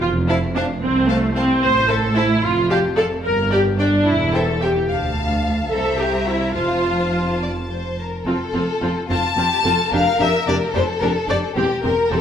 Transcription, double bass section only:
0.02 F1
0.82 C2
1.63 A1
2.44 F1
3.25 G1
4.07 E1
4.89 D2
5.72 C2
6.56 F1
8.26 F1
8.54 F1
8.82 F1
9.10 F1
9.37 F1
9.65 F1
9.92 F1
10.20 F1
10.47 F1
10.74 F1
11.02 F1
11.28 F1
11.56 E1
11.84 E1
12.12 E1

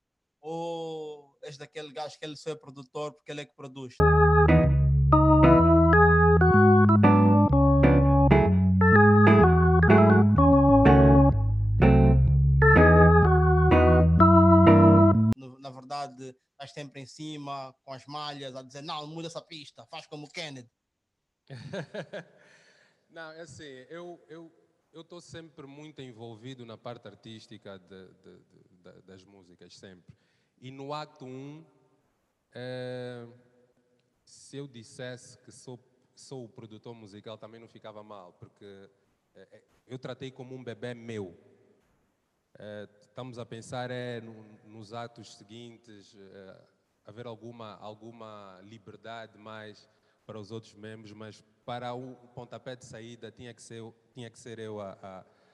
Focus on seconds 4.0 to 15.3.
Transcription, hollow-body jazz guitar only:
4.48 E3 B3 D#4
5.43 E3 B3 D#4
7.03 F#3 B3 D4
7.83 F3 B3 D4
8.31 F#3 A3 E4 G#4
9.27 F#3 A3 E4 G#4
9.90 F#3 A3 E4 G#4
10.85 D#3 A3 C#4 F#4
11.82 F#3 A3 C4
12.76 E3 B3 D#4
13.71 E3 B3 D#4
14.67 E3 A#3 D4

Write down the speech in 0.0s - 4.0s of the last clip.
ou és daquele gajo que ele só é produtor porque ele é que produz?